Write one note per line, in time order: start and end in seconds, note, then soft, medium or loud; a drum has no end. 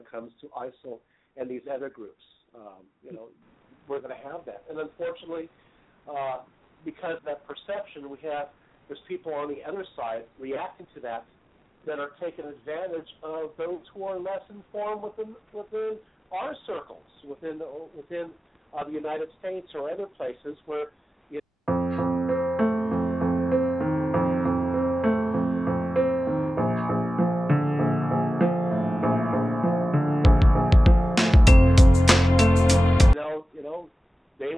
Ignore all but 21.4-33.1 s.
21.68 21.97 F2 medium
21.98 22.90 F2 medium
22.29 23.50 C4 medium
22.59 25.02 A3 medium
22.91 23.20 F2 medium
23.21 24.12 F2 medium
23.52 24.72 C4 medium
23.80 26.26 D#3 medium
24.14 24.43 F2 medium
24.45 25.33 F2 medium
24.74 25.94 C4 medium
25.04 26.57 A3 medium
25.34 25.65 F2 medium
25.67 26.58 F2 medium
25.96 26.57 C4 loud
26.27 26.58 D#3 medium
26.57 26.88 A#1 medium
26.89 27.77 A#1 medium
27.18 28.39 F3 medium
27.49 29.92 D3 loud
27.79 28.10 A#1 medium
28.11 29.01 A#1 medium
28.40 29.62 F3 loud
28.71 31.16 A2 medium
29.03 29.31 A#1 medium
29.33 30.23 A#1 medium
29.63 30.85 F3 medium
29.93 31.47 D3 medium
30.24 30.54 A#1 medium
30.24 kick medium
30.42 kick medium
30.55 31.47 A#1 medium
30.72 kick medium
30.86 31.47 F3 medium
30.86 kick medium
31.17 31.48 A2 medium
31.17 snare loud
31.34 kick medium
31.47 32.97 F1 loud
31.47 31.76 F2 medium
31.47 33.13 D#3 medium
31.47 33.13 F3 medium
31.47 33.13 A3 medium
31.47 32.35 C4 loud
31.47 33.13 C4 medium
31.47 33.13 F4 medium
31.47 32.35 C5 medium
31.47 kick loud
31.47 closed hi-hat loud
31.47 shaker medium
31.78 32.69 F2 medium
31.78 kick medium
31.78 closed hi-hat medium
31.78 shaker medium
31.94 shaker soft
32.08 33.13 C4 medium
32.08 snare loud
32.08 clap medium
32.08 closed hi-hat medium
32.08 shaker medium
32.39 33.13 A3 loud
32.39 33.13 C4 medium
32.39 33.13 C5 medium
32.39 closed hi-hat medium
32.39 shaker medium
32.56 shaker medium
32.69 32.99 F2 medium
32.69 closed hi-hat medium
32.69 shaker medium
33.00 33.13 G1 medium
33.00 33.13 F2 medium
33.00 kick loud
33.00 closed hi-hat medium
33.00 shaker medium